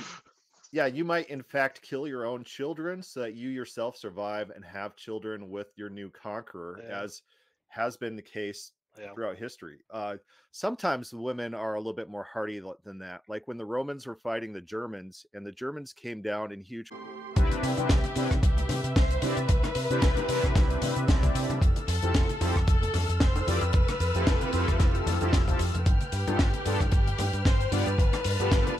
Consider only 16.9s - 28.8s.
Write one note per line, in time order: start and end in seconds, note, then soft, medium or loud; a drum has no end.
16.90 17.32 A3 medium
16.90 17.32 G4 medium
16.90 17.32 C6 medium
17.36 17.47 C2 loud
17.36 17.72 C4 loud
17.36 17.72 D4 medium
17.36 17.72 E4 medium
17.36 17.72 G4 medium
17.36 21.57 B4 medium
17.36 17.72 B4 loud
17.36 21.57 E5 medium
17.36 kick loud
17.36 closed hi-hat medium
17.36 high bongo medium
17.36 cabasa medium
17.51 closed hi-hat medium
17.51 high conga medium
17.51 cabasa soft
17.63 17.74 C3 medium
17.63 18.39 G4 loud
17.63 open hi-hat loud
17.63 cabasa medium
17.77 17.86 C3 medium
17.77 17.98 C4 medium
17.77 17.98 D4 medium
17.77 17.98 E4 medium
17.77 17.99 G4 medium
17.77 17.99 B4 medium
17.77 closed hi-hat medium
17.77 high bongo medium
17.77 cabasa soft
17.89 18.00 C2 medium
17.89 kick loud
17.89 snare loud
17.89 closed hi-hat loud
17.89 cabasa medium
18.04 closed hi-hat medium
18.04 high conga medium
18.04 cabasa soft
18.16 18.27 C3 medium
18.16 18.31 C4 medium
18.16 18.31 D4 medium
18.16 18.31 E4 medium
18.16 18.31 G4 medium
18.16 18.31 B4 loud
18.16 open hi-hat loud
18.16 cabasa medium
18.31 18.40 C3 medium
18.31 kick medium
18.31 cross-stick medium
18.31 closed hi-hat medium
18.31 high bongo medium
18.31 cabasa soft
18.43 18.63 C2 medium
18.43 18.92 G4 loud
18.43 kick loud
18.43 closed hi-hat loud
18.43 cabasa medium
18.57 closed hi-hat medium
18.57 high conga medium
18.69 18.80 C3 medium
18.69 open hi-hat loud
18.69 high bongo medium
18.69 low conga medium
18.69 cabasa medium
18.84 18.92 C3 medium
18.84 closed hi-hat medium
18.84 cabasa soft
18.96 19.16 C2 medium
18.96 19.23 C5 loud
18.96 kick loud
18.96 snare loud
18.96 closed hi-hat medium
18.96 cabasa medium
19.11 closed hi-hat medium
19.11 cabasa medium
19.22 19.33 C3 medium
19.22 19.37 C4 loud
19.22 19.37 D4 medium
19.22 19.37 E4 medium
19.22 19.37 G4 medium
19.22 21.35 B4 loud
19.22 19.37 D5 loud
19.22 open hi-hat loud
19.22 high bongo medium
19.22 high conga medium
19.22 cabasa medium
19.37 19.46 C3 medium
19.37 closed hi-hat medium
19.37 cabasa soft
19.49 19.60 C2 loud
19.49 kick loud
19.49 closed hi-hat loud
19.49 cabasa medium
19.63 cross-stick medium
19.63 closed hi-hat medium
19.63 high bongo medium
19.63 high conga medium
19.63 cabasa soft
19.75 19.86 C3 medium
19.75 open hi-hat loud
19.75 cabasa medium
19.90 19.99 C3 medium
19.90 20.26 C4 loud
19.90 20.26 D4 medium
19.90 20.26 E4 medium
19.90 20.26 G4 medium
19.90 20.26 B4 loud
19.90 closed hi-hat medium
19.90 cabasa soft
20.02 20.13 C2 loud
20.02 kick loud
20.02 snare loud
20.02 closed hi-hat loud
20.02 cabasa medium
20.17 closed hi-hat medium
20.17 high bongo medium
20.17 high conga medium
20.17 cabasa soft
20.28 20.39 C3 medium
20.28 21.05 C4 loud
20.28 21.05 D4 medium
20.28 21.06 E4 medium
20.28 21.06 G4 medium
20.28 21.06 B4 loud
20.28 open hi-hat loud
20.28 cabasa medium
20.43 20.52 C3 medium
20.43 kick medium
20.43 cross-stick medium
20.43 closed hi-hat soft
20.43 cabasa soft
20.55 20.75 C2 medium
20.55 kick loud
20.55 snare medium
20.55 closed hi-hat medium
20.55 high bongo medium
20.55 cabasa medium
20.70 closed hi-hat medium
20.82 20.92 C3 medium
20.82 open hi-hat loud
20.82 low conga medium
20.82 cabasa medium
20.96 21.05 C3 medium
20.96 closed hi-hat medium
20.96 cabasa medium
21.07 21.28 C2 medium
21.07 21.60 C4 medium
21.07 21.60 D4 medium
21.07 21.60 E4 medium
21.07 21.60 G4 medium
21.07 21.60 D5 medium
21.07 kick loud
21.07 snare loud
21.07 closed hi-hat loud
21.07 high bongo medium
21.07 cabasa medium
21.23 kick medium
21.23 closed hi-hat medium
21.23 high conga medium
21.23 cabasa soft
21.35 21.45 C3 medium
21.35 open hi-hat loud
21.35 cabasa medium
21.50 21.58 C3 medium
21.50 closed hi-hat medium
21.50 high bongo medium
21.50 high conga medium
21.50 cabasa soft
21.61 21.72 F1 loud
21.61 25.82 A4 medium
21.61 25.82 E6 medium
21.61 25.82 F6 medium
21.61 kick loud
21.61 closed hi-hat medium
21.61 cabasa medium
21.76 closed hi-hat medium
21.76 high conga medium
21.76 cabasa soft
21.88 21.98 F2 medium
21.88 22.64 A4 loud
21.88 open hi-hat loud
21.88 cabasa medium
22.02 22.11 F2 medium
22.02 22.23 C4 medium
22.02 22.23 E4 medium
22.02 22.23 F4 medium
22.02 22.23 G4 medium
22.02 22.23 A4 medium
22.02 closed hi-hat medium
22.02 high bongo soft
22.02 cabasa medium
22.14 22.25 F1 loud
22.14 kick loud
22.14 snare loud
22.14 closed hi-hat loud
22.14 cabasa medium
22.29 closed hi-hat soft
22.29 high conga medium
22.29 cabasa medium
22.40 22.52 F2 medium
22.40 22.55 C4 medium
22.40 22.56 E4 medium
22.40 22.56 F4 medium
22.40 22.56 G4 medium
22.40 22.56 A4 loud
22.40 open hi-hat loud
22.40 high bongo medium
22.40 cabasa medium
22.56 22.64 F2 medium
22.56 kick medium
22.56 cross-stick medium
22.56 closed hi-hat medium
22.56 cabasa soft
22.67 22.87 F1 medium
22.67 23.17 A4 loud
22.67 kick loud
22.67 closed hi-hat medium
22.67 cabasa medium
22.82 closed hi-hat medium
22.82 high conga medium
22.94 23.05 F2 medium
22.94 open hi-hat loud
22.94 high bongo medium
22.94 low conga medium
22.94 cabasa medium
23.09 23.17 F2 medium
23.09 closed hi-hat medium
23.09 cabasa medium
23.20 23.41 F1 medium
23.20 23.47 C5 loud
23.20 kick loud
23.20 snare loud
23.20 closed hi-hat medium
23.20 cabasa medium
23.36 closed hi-hat medium
23.36 high bongo medium
23.36 cabasa soft
23.47 23.58 F2 medium
23.47 23.62 C4 medium
23.47 23.62 E4 medium
23.47 23.62 F4 medium
23.47 23.62 G4 medium
23.47 25.60 B4 loud
23.47 23.62 D5 loud
23.47 open hi-hat loud
23.47 high conga medium
23.47 cabasa medium
23.61 23.70 F2 medium
23.61 closed hi-hat medium
23.61 cabasa medium
23.73 23.84 F1 loud
23.73 kick loud
23.73 closed hi-hat medium
23.73 cabasa medium
23.88 cross-stick medium
23.88 closed hi-hat medium
23.88 high bongo medium
23.88 high conga medium
23.88 cabasa medium
24.00 24.11 F2 medium
24.00 open hi-hat medium
24.00 cabasa medium
24.15 24.23 F2 medium
24.15 24.50 C4 loud
24.15 24.51 E4 medium
24.15 24.51 F4 medium
24.15 24.51 G4 medium
24.15 24.51 A4 loud
24.15 closed hi-hat medium
24.15 cabasa soft
24.27 24.38 F1 loud
24.27 kick loud
24.27 snare loud
24.27 closed hi-hat loud
24.27 high bongo medium
24.27 cabasa medium
24.41 closed hi-hat medium
24.41 high conga medium
24.41 cabasa soft
24.53 24.64 F2 medium
24.53 25.18 C4 medium
24.53 25.18 E4 medium
24.53 25.18 F4 medium
24.53 25.19 G4 medium
24.53 25.19 A4 loud
24.53 open hi-hat loud
24.53 cabasa medium
24.68 24.77 F2 medium
24.68 kick medium
24.68 cross-stick medium
24.68 closed hi-hat medium
24.68 cabasa medium
24.79 25.00 F1 medium
24.79 kick loud
24.79 snare medium
24.79 closed hi-hat loud
24.79 high bongo soft
24.79 cabasa medium
24.95 closed hi-hat medium
25.06 25.17 F2 medium
25.06 open hi-hat loud
25.06 low conga medium
25.06 cabasa medium
25.21 25.30 F2 medium
25.21 25.42 C4 loud
25.21 25.42 E4 medium
25.21 25.42 F4 medium
25.21 25.42 G4 medium
25.21 25.42 A4 loud
25.21 closed hi-hat medium
25.21 high bongo medium
25.21 cabasa soft
25.33 25.53 F1 medium
25.33 kick loud
25.33 snare loud
25.33 closed hi-hat loud
25.33 cabasa medium
25.47 25.59 C4 medium
25.47 25.59 E4 medium
25.47 25.60 F4 medium
25.47 25.60 G4 medium
25.47 25.60 A4 medium
25.47 kick medium
25.47 closed hi-hat medium
25.47 high conga medium
25.47 cabasa medium
25.59 25.70 F2 medium
25.59 open hi-hat loud
25.59 cabasa medium
25.74 25.83 F2 medium
25.74 closed hi-hat medium
25.74 high bongo soft
25.74 high conga medium
25.74 cabasa soft
25.86 25.97 G1 loud
25.86 28.80 B4 medium
25.86 27.96 G5 medium
25.86 28.80 F6 medium
25.86 kick loud
25.86 closed hi-hat loud
25.86 high bongo medium
25.86 cabasa medium
26.01 closed hi-hat medium
26.01 high conga medium
26.01 cabasa soft
26.12 26.23 G2 medium
26.12 26.88 G4 loud
26.12 open hi-hat loud
26.12 cabasa medium
26.27 26.36 G2 medium
26.27 26.48 B3 medium
26.27 26.48 D4 medium
26.27 26.48 F4 medium
26.27 26.48 G4 medium
26.27 26.48 A4 medium
26.27 closed hi-hat medium
26.27 high bongo medium
26.27 cabasa soft
26.39 26.50 G1 loud
26.39 kick loud
26.39 snare loud
26.39 closed hi-hat medium
26.39 cabasa medium
26.54 closed hi-hat medium
26.54 high conga medium
26.54 cabasa soft
26.65 26.76 G2 medium
26.65 26.80 B3 medium
26.65 26.80 D4 medium
26.65 26.80 F4 medium
26.65 26.81 G4 medium
26.65 26.81 A4 loud
26.65 open hi-hat loud
26.65 cabasa medium
26.80 26.89 G2 medium
26.80 kick medium
26.80 cross-stick medium
26.80 closed hi-hat medium
26.80 high bongo medium
26.80 cabasa soft
26.92 27.12 G1 medium
26.92 27.42 G4 loud
26.92 kick loud
26.92 closed hi-hat medium
26.92 cabasa medium
27.07 closed hi-hat medium
27.07 high conga medium
27.19 27.29 G2 medium
27.19 open hi-hat loud
27.19 high bongo medium
27.19 low conga medium
27.19 cabasa medium
27.33 27.42 G2 medium
27.33 closed hi-hat medium
27.33 cabasa soft
27.45 27.65 G1 medium
27.45 27.72 C5 loud
27.45 kick loud
27.45 snare loud
27.45 closed hi-hat medium
27.45 cabasa medium
27.61 closed hi-hat medium
27.61 cabasa medium
27.71 27.82 G2 medium
27.71 27.86 B3 loud
27.71 27.86 D4 medium
27.71 27.87 F4 medium
27.71 27.87 G4 medium
27.71 28.80 B4 loud
27.71 27.87 D5 loud
27.71 open hi-hat loud
27.71 high bongo medium
27.71 high conga medium
27.71 cabasa medium
27.86 27.95 G2 medium
27.86 closed hi-hat medium
27.86 cabasa medium
27.98 28.09 G1 loud
27.98 28.80 A5 medium
27.98 kick loud
27.98 closed hi-hat medium
27.98 cabasa medium
28.13 cross-stick medium
28.13 closed hi-hat medium
28.13 high bongo medium
28.13 high conga medium
28.13 cabasa medium
28.24 28.36 G2 medium
28.24 open hi-hat loud
28.24 cabasa medium
28.39 28.48 G2 medium
28.39 28.75 B3 loud
28.39 28.75 D4 medium
28.39 28.75 F4 medium
28.39 28.75 G4 medium
28.39 28.75 A4 loud
28.39 closed hi-hat medium
28.39 cabasa medium
28.51 28.62 G1 loud
28.51 kick loud
28.51 snare loud
28.51 closed hi-hat loud
28.51 cabasa medium
28.67 closed hi-hat medium
28.67 high bongo medium
28.67 high conga medium
28.67 cabasa medium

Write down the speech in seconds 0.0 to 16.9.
yeah, you might in fact kill your own children so that you yourself survive and have children with your new conqueror, Yeah. as has been the case yeah. throughout history. Uh, sometimes the women are a little bit more hardy than that. Like when the Romans were fighting the Germans, and the Germans came down in huge